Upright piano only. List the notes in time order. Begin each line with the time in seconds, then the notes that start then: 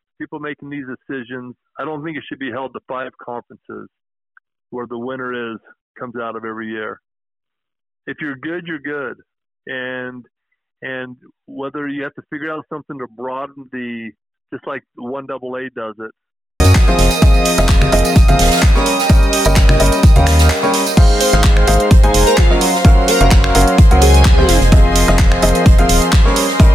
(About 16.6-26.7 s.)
Already playing: F#3 C#4 F#4 A#4 F#5
16.88 F3 C4 F4 G#4 C5
17.22 F3 C4 F4 G#4 D#5
17.58 F3 C4 F4 G#4 D#5
17.92 F3 C4 F4 G#4 D#5
18.28 F3 C4 F4 G#4 F5
18.75 G3 C#4 G4 A#4 C#5
19.10 G3 C#4 G4 A#4 D#5
19.46 G3 C#4 G4 A#4 D#5
19.80 G3 C#4 G4 A#4 D#5
20.16 G3 C#4 G4 A#4 F5
20.63 G3 C#4 G4 A#4 C#5
20.97 G#3 D#4 G#4 C5 F5
21.33 G#3 D#4 G#4 C5 F5
21.68 G#3 D#4 G#4 C5 F5
22.03 G#3 D#4 G#4 C5 G#5
22.50 F#3 C#4 F#4 A#4 D#5
22.85 F#3 C#4 F#4 A#4 F5
23.21 F#3 C#4 F#4 A#4 F5
23.55 F#3 C#4 F#4 A#4 F5
23.91 F#3 C#4 F#4 A#4 F#5
24.38 F3 C4 F4 G#4 C5
24.72 F3 C4 F4 G#4 D#5
25.08 F3 C4 F4 G#4 D#5
25.42 F3 C4 F4 G#4 D#5
25.79 F3 C4 F4 G#4 F5
26.25 G3 C#4 G4 A#4 C#5
26.60 G3 C#4 G4 A#4 D#5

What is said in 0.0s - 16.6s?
people making these decisions, I don't think it should be held to five conferences where the winner is comes out of every year. If you're good, you're good, and and whether you have to figure out something to broaden the just like one double A does it.